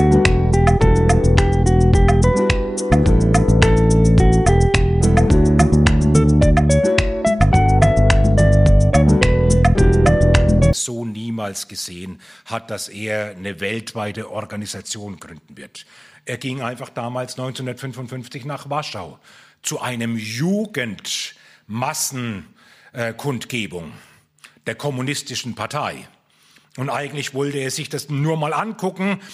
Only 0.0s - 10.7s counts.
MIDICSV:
0, 0, Header, 1, 5, 480
1, 0, Start_track
1, 0, Tempo, 560748
1, 698, Time_signature, 4, 2, 24, 8
1, 9185, End_track
2, 0, Start_track
2, 0, Title_t, "Clean electric guitar"
2, 0, Program_c, 0, 27
2, 0, Note_on_c, 0, 66, 96
2, 423, Note_off_c, 0, 66, 0
2, 458, Note_on_c, 0, 67, 87
2, 688, Note_off_c, 0, 67, 0
2, 691, Note_on_c, 0, 69, 101
2, 1140, Note_off_c, 0, 69, 0
2, 1185, Note_on_c, 0, 67, 83
2, 1404, Note_off_c, 0, 67, 0
2, 1422, Note_on_c, 0, 66, 83
2, 1643, Note_off_c, 0, 66, 0
2, 1666, Note_on_c, 0, 67, 85
2, 1909, Note_off_c, 0, 67, 0
2, 1917, Note_on_c, 0, 71, 87
2, 2354, Note_off_c, 0, 71, 0
2, 3104, Note_on_c, 0, 69, 106
2, 3547, Note_off_c, 0, 69, 0
2, 3594, Note_on_c, 0, 66, 92
2, 3832, Note_off_c, 0, 66, 0
2, 3839, Note_on_c, 0, 67, 83
2, 4275, Note_off_c, 0, 67, 0
2, 5263, Note_on_c, 0, 69, 92
2, 5327, Note_off_c, 0, 69, 0
2, 5490, Note_on_c, 0, 74, 95
2, 5556, Note_off_c, 0, 74, 0
2, 5731, Note_on_c, 0, 73, 99
2, 6180, Note_off_c, 0, 73, 0
2, 6202, Note_on_c, 0, 76, 97
2, 6269, Note_off_c, 0, 76, 0
2, 6444, Note_on_c, 0, 78, 115
2, 6673, Note_off_c, 0, 78, 0
2, 6691, Note_on_c, 0, 76, 103
2, 7166, Note_off_c, 0, 76, 0
2, 7170, Note_on_c, 0, 74, 104
2, 7620, Note_off_c, 0, 74, 0
2, 7646, Note_on_c, 0, 73, 87
2, 7712, Note_off_c, 0, 73, 0
2, 7887, Note_on_c, 0, 71, 96
2, 8228, Note_off_c, 0, 71, 0
2, 8368, Note_on_c, 0, 67, 97
2, 8609, Note_on_c, 0, 74, 88
2, 8620, Note_off_c, 0, 67, 0
2, 9085, Note_off_c, 0, 74, 0
2, 9088, Note_on_c, 0, 73, 94
2, 9154, Note_off_c, 0, 73, 0
2, 9185, End_track
3, 0, Start_track
3, 0, Title_t, "Nylon-string guitar"
3, 0, Program_c, 1, 24
3, 88, Note_on_c, 1, 55, 69
3, 94, Note_on_c, 1, 59, 64
3, 100, Note_on_c, 1, 62, 61
3, 103, Note_on_c, 1, 66, 63
3, 112, Note_on_c, 1, 69, 73
3, 438, Note_off_c, 1, 55, 0
3, 441, Note_off_c, 1, 59, 0
3, 444, Note_off_c, 1, 62, 0
3, 445, Note_off_c, 1, 66, 0
3, 450, Note_off_c, 1, 69, 0
3, 680, Note_on_c, 1, 55, 77
3, 694, Note_on_c, 1, 59, 68
3, 703, Note_on_c, 1, 62, 65
3, 715, Note_on_c, 1, 64, 67
3, 726, Note_on_c, 1, 66, 82
3, 1981, Note_off_c, 1, 55, 0
3, 1988, Note_off_c, 1, 59, 0
3, 1993, Note_off_c, 1, 62, 0
3, 1996, Note_on_c, 1, 55, 70
3, 1999, Note_off_c, 1, 64, 0
3, 2004, Note_off_c, 1, 66, 0
3, 2010, Note_on_c, 1, 59, 63
3, 2024, Note_on_c, 1, 62, 59
3, 2034, Note_on_c, 1, 64, 62
3, 2048, Note_on_c, 1, 66, 75
3, 2577, Note_off_c, 1, 55, 0
3, 2585, Note_off_c, 1, 59, 0
3, 2592, Note_off_c, 1, 62, 0
3, 2593, Note_on_c, 1, 55, 75
3, 2597, Note_off_c, 1, 64, 0
3, 2603, Note_off_c, 1, 66, 0
3, 2607, Note_on_c, 1, 59, 71
3, 2619, Note_on_c, 1, 62, 64
3, 2630, Note_on_c, 1, 64, 69
3, 2642, Note_on_c, 1, 69, 83
3, 3897, Note_off_c, 1, 55, 0
3, 3905, Note_off_c, 1, 59, 0
3, 3910, Note_off_c, 1, 62, 0
3, 3916, Note_off_c, 1, 64, 0
3, 3922, Note_off_c, 1, 69, 0
3, 4281, Note_on_c, 1, 55, 68
3, 4288, Note_on_c, 1, 59, 63
3, 4298, Note_on_c, 1, 62, 62
3, 4302, Note_on_c, 1, 64, 62
3, 4308, Note_on_c, 1, 69, 78
3, 4501, Note_off_c, 1, 55, 0
3, 4504, Note_off_c, 1, 59, 0
3, 4509, Note_off_c, 1, 62, 0
3, 4511, Note_off_c, 1, 64, 0
3, 4514, Note_off_c, 1, 69, 0
3, 4516, Note_on_c, 1, 57, 72
3, 4531, Note_on_c, 1, 62, 66
3, 4543, Note_on_c, 1, 64, 67
3, 4554, Note_on_c, 1, 66, 68
3, 4567, Note_on_c, 1, 73, 82
3, 5819, Note_off_c, 1, 57, 0
3, 5826, Note_off_c, 1, 62, 0
3, 5833, Note_off_c, 1, 64, 0
3, 5838, Note_off_c, 1, 66, 0
3, 5845, Note_off_c, 1, 73, 0
3, 5846, Note_on_c, 1, 57, 68
3, 5851, Note_on_c, 1, 62, 62
3, 5857, Note_on_c, 1, 64, 66
3, 5865, Note_on_c, 1, 66, 63
3, 5869, Note_on_c, 1, 73, 73
3, 6197, Note_off_c, 1, 57, 0
3, 6199, Note_off_c, 1, 62, 0
3, 6202, Note_off_c, 1, 64, 0
3, 6206, Note_off_c, 1, 66, 0
3, 6208, Note_off_c, 1, 73, 0
3, 6433, Note_on_c, 1, 55, 72
3, 6446, Note_on_c, 1, 59, 69
3, 6459, Note_on_c, 1, 62, 72
3, 6468, Note_on_c, 1, 66, 68
3, 6480, Note_off_c, 1, 55, 0
3, 6484, Note_on_c, 1, 69, 84
3, 7744, Note_off_c, 1, 59, 0
3, 7751, Note_off_c, 1, 62, 0
3, 7755, Note_off_c, 1, 66, 0
3, 7761, Note_on_c, 1, 55, 67
3, 7763, Note_off_c, 1, 69, 0
3, 7770, Note_on_c, 1, 59, 63
3, 7775, Note_on_c, 1, 62, 66
3, 7783, Note_on_c, 1, 66, 62
3, 7789, Note_on_c, 1, 69, 76
3, 8114, Note_off_c, 1, 55, 0
3, 8118, Note_off_c, 1, 59, 0
3, 8121, Note_off_c, 1, 62, 0
3, 8125, Note_off_c, 1, 66, 0
3, 8128, Note_off_c, 1, 69, 0
3, 8346, Note_on_c, 1, 55, 83
3, 8362, Note_on_c, 1, 59, 72
3, 8373, Note_on_c, 1, 62, 71
3, 8386, Note_on_c, 1, 64, 74
3, 8397, Note_on_c, 1, 66, 90
3, 9185, Note_off_c, 1, 55, 0
3, 9185, Note_off_c, 1, 59, 0
3, 9185, Note_off_c, 1, 62, 0
3, 9185, Note_off_c, 1, 64, 0
3, 9185, Note_off_c, 1, 66, 0
3, 9185, End_track
4, 0, Start_track
4, 0, Title_t, "Fingered electric bass"
4, 0, Program_c, 2, 33
4, 0, Note_on_c, 2, 38, 81
4, 140, Note_off_c, 2, 38, 0
4, 219, Note_on_c, 2, 28, 88
4, 635, Note_off_c, 2, 28, 0
4, 697, Note_on_c, 2, 28, 93
4, 995, Note_off_c, 2, 28, 0
4, 1058, Note_on_c, 2, 28, 95
4, 1954, Note_off_c, 2, 28, 0
4, 2495, Note_on_c, 2, 38, 94
4, 2577, Note_off_c, 2, 38, 0
4, 2619, Note_on_c, 2, 33, 93
4, 2915, Note_off_c, 2, 33, 0
4, 2980, Note_on_c, 2, 33, 98
4, 3756, Note_off_c, 2, 33, 0
4, 3818, Note_on_c, 2, 28, 88
4, 3979, Note_off_c, 2, 28, 0
4, 4058, Note_on_c, 2, 28, 85
4, 4475, Note_off_c, 2, 28, 0
4, 4540, Note_on_c, 2, 38, 89
4, 4836, Note_off_c, 2, 38, 0
4, 4898, Note_on_c, 2, 38, 94
4, 5794, Note_off_c, 2, 38, 0
4, 6339, Note_on_c, 2, 31, 95
4, 6418, Note_off_c, 2, 31, 0
4, 6453, Note_on_c, 2, 31, 93
4, 6753, Note_off_c, 2, 31, 0
4, 6822, Note_on_c, 2, 31, 104
4, 7596, Note_off_c, 2, 31, 0
4, 7657, Note_on_c, 2, 38, 92
4, 7819, Note_off_c, 2, 38, 0
4, 7895, Note_on_c, 2, 28, 90
4, 8314, Note_off_c, 2, 28, 0
4, 8373, Note_on_c, 2, 28, 96
4, 8673, Note_off_c, 2, 28, 0
4, 8736, Note_on_c, 2, 28, 100
4, 9185, Note_off_c, 2, 28, 0
4, 9185, End_track
5, 0, Start_track
5, 0, Title_t, "Drums"
5, 103, Note_on_c, 9, 69, 32
5, 188, Note_off_c, 9, 69, 0
5, 216, Note_on_c, 9, 26, 99
5, 217, Note_on_c, 9, 36, 103
5, 218, Note_on_c, 9, 69, 45
5, 301, Note_off_c, 9, 26, 0
5, 303, Note_off_c, 9, 36, 0
5, 304, Note_off_c, 9, 69, 0
5, 456, Note_on_c, 9, 69, 73
5, 542, Note_off_c, 9, 69, 0
5, 574, Note_on_c, 9, 77, 78
5, 577, Note_on_c, 9, 69, 32
5, 660, Note_off_c, 9, 77, 0
5, 662, Note_off_c, 9, 69, 0
5, 697, Note_on_c, 9, 36, 105
5, 698, Note_on_c, 9, 69, 45
5, 783, Note_off_c, 9, 36, 0
5, 783, Note_off_c, 9, 69, 0
5, 820, Note_on_c, 9, 69, 28
5, 905, Note_off_c, 9, 69, 0
5, 936, Note_on_c, 9, 77, 69
5, 939, Note_on_c, 9, 69, 75
5, 1022, Note_off_c, 9, 77, 0
5, 1024, Note_off_c, 9, 69, 0
5, 1064, Note_on_c, 9, 69, 31
5, 1150, Note_off_c, 9, 69, 0
5, 1176, Note_on_c, 9, 36, 105
5, 1183, Note_on_c, 9, 26, 97
5, 1185, Note_on_c, 9, 69, 44
5, 1262, Note_off_c, 9, 36, 0
5, 1269, Note_off_c, 9, 26, 0
5, 1271, Note_off_c, 9, 69, 0
5, 1306, Note_on_c, 9, 69, 30
5, 1392, Note_off_c, 9, 69, 0
5, 1426, Note_on_c, 9, 69, 73
5, 1512, Note_off_c, 9, 69, 0
5, 1547, Note_on_c, 9, 69, 33
5, 1633, Note_off_c, 9, 69, 0
5, 1657, Note_on_c, 9, 36, 108
5, 1668, Note_on_c, 9, 69, 46
5, 1742, Note_off_c, 9, 36, 0
5, 1754, Note_off_c, 9, 69, 0
5, 1784, Note_on_c, 9, 77, 68
5, 1786, Note_on_c, 9, 69, 29
5, 1870, Note_off_c, 9, 77, 0
5, 1872, Note_off_c, 9, 69, 0
5, 1904, Note_on_c, 9, 69, 76
5, 1990, Note_off_c, 9, 69, 0
5, 2025, Note_on_c, 9, 69, 33
5, 2111, Note_off_c, 9, 69, 0
5, 2137, Note_on_c, 9, 36, 110
5, 2139, Note_on_c, 9, 26, 93
5, 2141, Note_on_c, 9, 69, 44
5, 2222, Note_off_c, 9, 36, 0
5, 2224, Note_off_c, 9, 26, 0
5, 2227, Note_off_c, 9, 69, 0
5, 2379, Note_on_c, 9, 69, 77
5, 2465, Note_off_c, 9, 69, 0
5, 2501, Note_on_c, 9, 77, 76
5, 2503, Note_on_c, 9, 69, 36
5, 2586, Note_off_c, 9, 77, 0
5, 2589, Note_off_c, 9, 69, 0
5, 2618, Note_on_c, 9, 36, 105
5, 2623, Note_on_c, 9, 69, 44
5, 2704, Note_off_c, 9, 36, 0
5, 2709, Note_off_c, 9, 69, 0
5, 2745, Note_on_c, 9, 69, 28
5, 2831, Note_off_c, 9, 69, 0
5, 2863, Note_on_c, 9, 77, 72
5, 2865, Note_on_c, 9, 69, 76
5, 2948, Note_off_c, 9, 77, 0
5, 2950, Note_off_c, 9, 69, 0
5, 2986, Note_on_c, 9, 69, 34
5, 3072, Note_off_c, 9, 69, 0
5, 3097, Note_on_c, 9, 36, 102
5, 3102, Note_on_c, 9, 26, 95
5, 3104, Note_on_c, 9, 69, 43
5, 3183, Note_off_c, 9, 36, 0
5, 3188, Note_off_c, 9, 26, 0
5, 3190, Note_off_c, 9, 69, 0
5, 3226, Note_on_c, 9, 69, 28
5, 3312, Note_off_c, 9, 69, 0
5, 3344, Note_on_c, 9, 69, 73
5, 3429, Note_off_c, 9, 69, 0
5, 3467, Note_on_c, 9, 69, 34
5, 3552, Note_off_c, 9, 69, 0
5, 3577, Note_on_c, 9, 36, 106
5, 3581, Note_on_c, 9, 69, 42
5, 3663, Note_off_c, 9, 36, 0
5, 3667, Note_off_c, 9, 69, 0
5, 3704, Note_on_c, 9, 69, 32
5, 3790, Note_off_c, 9, 69, 0
5, 3821, Note_on_c, 9, 77, 55
5, 3823, Note_on_c, 9, 69, 75
5, 3907, Note_off_c, 9, 77, 0
5, 3909, Note_off_c, 9, 69, 0
5, 3944, Note_on_c, 9, 69, 32
5, 4030, Note_off_c, 9, 69, 0
5, 4057, Note_on_c, 9, 36, 108
5, 4061, Note_on_c, 9, 26, 96
5, 4064, Note_on_c, 9, 69, 45
5, 4143, Note_off_c, 9, 36, 0
5, 4147, Note_off_c, 9, 26, 0
5, 4149, Note_off_c, 9, 69, 0
5, 4305, Note_on_c, 9, 69, 75
5, 4391, Note_off_c, 9, 69, 0
5, 4425, Note_on_c, 9, 77, 76
5, 4427, Note_on_c, 9, 69, 33
5, 4511, Note_off_c, 9, 77, 0
5, 4513, Note_off_c, 9, 69, 0
5, 4539, Note_on_c, 9, 36, 96
5, 4545, Note_on_c, 9, 69, 43
5, 4624, Note_off_c, 9, 36, 0
5, 4631, Note_off_c, 9, 69, 0
5, 4669, Note_on_c, 9, 69, 26
5, 4754, Note_off_c, 9, 69, 0
5, 4787, Note_on_c, 9, 64, 72
5, 4788, Note_on_c, 9, 77, 77
5, 4790, Note_on_c, 9, 69, 77
5, 4872, Note_off_c, 9, 64, 0
5, 4873, Note_off_c, 9, 77, 0
5, 4876, Note_off_c, 9, 69, 0
5, 4905, Note_on_c, 9, 69, 31
5, 4991, Note_off_c, 9, 69, 0
5, 5018, Note_on_c, 9, 36, 96
5, 5022, Note_on_c, 9, 26, 89
5, 5024, Note_on_c, 9, 69, 40
5, 5104, Note_off_c, 9, 36, 0
5, 5108, Note_off_c, 9, 26, 0
5, 5110, Note_off_c, 9, 69, 0
5, 5147, Note_on_c, 9, 63, 70
5, 5148, Note_on_c, 9, 69, 31
5, 5233, Note_off_c, 9, 63, 0
5, 5233, Note_off_c, 9, 69, 0
5, 5264, Note_on_c, 9, 64, 73
5, 5264, Note_on_c, 9, 69, 69
5, 5350, Note_off_c, 9, 64, 0
5, 5350, Note_off_c, 9, 69, 0
5, 5382, Note_on_c, 9, 69, 31
5, 5467, Note_off_c, 9, 69, 0
5, 5498, Note_on_c, 9, 36, 109
5, 5499, Note_on_c, 9, 69, 41
5, 5584, Note_off_c, 9, 36, 0
5, 5585, Note_off_c, 9, 69, 0
5, 5622, Note_on_c, 9, 77, 68
5, 5625, Note_on_c, 9, 69, 27
5, 5708, Note_off_c, 9, 77, 0
5, 5710, Note_off_c, 9, 69, 0
5, 5741, Note_on_c, 9, 69, 75
5, 5826, Note_off_c, 9, 69, 0
5, 5862, Note_on_c, 9, 69, 31
5, 5947, Note_off_c, 9, 69, 0
5, 5976, Note_on_c, 9, 36, 106
5, 5979, Note_on_c, 9, 26, 100
5, 5981, Note_on_c, 9, 69, 45
5, 6062, Note_off_c, 9, 36, 0
5, 6064, Note_off_c, 9, 26, 0
5, 6066, Note_off_c, 9, 69, 0
5, 6218, Note_on_c, 9, 63, 67
5, 6220, Note_on_c, 9, 69, 77
5, 6304, Note_off_c, 9, 63, 0
5, 6306, Note_off_c, 9, 69, 0
5, 6343, Note_on_c, 9, 77, 82
5, 6345, Note_on_c, 9, 69, 33
5, 6429, Note_off_c, 9, 77, 0
5, 6431, Note_off_c, 9, 69, 0
5, 6455, Note_on_c, 9, 36, 96
5, 6463, Note_on_c, 9, 69, 45
5, 6541, Note_off_c, 9, 36, 0
5, 6548, Note_off_c, 9, 69, 0
5, 6582, Note_on_c, 9, 69, 26
5, 6667, Note_off_c, 9, 69, 0
5, 6696, Note_on_c, 9, 64, 68
5, 6696, Note_on_c, 9, 77, 79
5, 6698, Note_on_c, 9, 69, 72
5, 6781, Note_off_c, 9, 77, 0
5, 6782, Note_off_c, 9, 64, 0
5, 6784, Note_off_c, 9, 69, 0
5, 6820, Note_on_c, 9, 69, 31
5, 6906, Note_off_c, 9, 69, 0
5, 6934, Note_on_c, 9, 26, 93
5, 6935, Note_on_c, 9, 36, 94
5, 6937, Note_on_c, 9, 69, 42
5, 7020, Note_off_c, 9, 26, 0
5, 7021, Note_off_c, 9, 36, 0
5, 7022, Note_off_c, 9, 69, 0
5, 7055, Note_on_c, 9, 63, 72
5, 7059, Note_on_c, 9, 69, 28
5, 7141, Note_off_c, 9, 63, 0
5, 7145, Note_off_c, 9, 69, 0
5, 7175, Note_on_c, 9, 69, 70
5, 7181, Note_on_c, 9, 64, 82
5, 7261, Note_off_c, 9, 69, 0
5, 7267, Note_off_c, 9, 64, 0
5, 7298, Note_on_c, 9, 69, 32
5, 7384, Note_off_c, 9, 69, 0
5, 7414, Note_on_c, 9, 36, 106
5, 7417, Note_on_c, 9, 69, 38
5, 7500, Note_off_c, 9, 36, 0
5, 7503, Note_off_c, 9, 69, 0
5, 7538, Note_on_c, 9, 69, 29
5, 7623, Note_off_c, 9, 69, 0
5, 7654, Note_on_c, 9, 77, 59
5, 7657, Note_on_c, 9, 69, 76
5, 7740, Note_off_c, 9, 77, 0
5, 7742, Note_off_c, 9, 69, 0
5, 7781, Note_on_c, 9, 69, 30
5, 7866, Note_off_c, 9, 69, 0
5, 7894, Note_on_c, 9, 36, 99
5, 7900, Note_on_c, 9, 26, 96
5, 7902, Note_on_c, 9, 69, 42
5, 7979, Note_off_c, 9, 36, 0
5, 7985, Note_off_c, 9, 26, 0
5, 7987, Note_off_c, 9, 69, 0
5, 8133, Note_on_c, 9, 63, 62
5, 8137, Note_on_c, 9, 69, 78
5, 8218, Note_off_c, 9, 63, 0
5, 8223, Note_off_c, 9, 69, 0
5, 8257, Note_on_c, 9, 77, 84
5, 8259, Note_on_c, 9, 69, 33
5, 8342, Note_off_c, 9, 77, 0
5, 8344, Note_off_c, 9, 69, 0
5, 8373, Note_on_c, 9, 36, 93
5, 8376, Note_on_c, 9, 69, 41
5, 8459, Note_off_c, 9, 36, 0
5, 8462, Note_off_c, 9, 69, 0
5, 8500, Note_on_c, 9, 69, 26
5, 8585, Note_off_c, 9, 69, 0
5, 8612, Note_on_c, 9, 77, 79
5, 8615, Note_on_c, 9, 69, 71
5, 8618, Note_on_c, 9, 64, 71
5, 8698, Note_off_c, 9, 77, 0
5, 8700, Note_off_c, 9, 69, 0
5, 8704, Note_off_c, 9, 64, 0
5, 8743, Note_on_c, 9, 69, 29
5, 8828, Note_off_c, 9, 69, 0
5, 8854, Note_on_c, 9, 36, 98
5, 8858, Note_on_c, 9, 26, 90
5, 8860, Note_on_c, 9, 69, 42
5, 8939, Note_off_c, 9, 36, 0
5, 8943, Note_off_c, 9, 26, 0
5, 8946, Note_off_c, 9, 69, 0
5, 8975, Note_on_c, 9, 63, 71
5, 8979, Note_on_c, 9, 69, 29
5, 9061, Note_off_c, 9, 63, 0
5, 9065, Note_off_c, 9, 69, 0
5, 9094, Note_on_c, 9, 64, 81
5, 9099, Note_on_c, 9, 69, 68
5, 9179, Note_off_c, 9, 64, 0
5, 9185, Note_off_c, 9, 69, 0
5, 9185, End_track
0, 0, End_of_file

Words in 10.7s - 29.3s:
so niemals gesehen hat, dass er eine weltweite Organisation gründen wird. Er ging einfach damals 1955 nach Warschau zu einem Jugendmassenkundgebung der kommunistischen Partei. Und eigentlich wollte er sich das nur mal angucken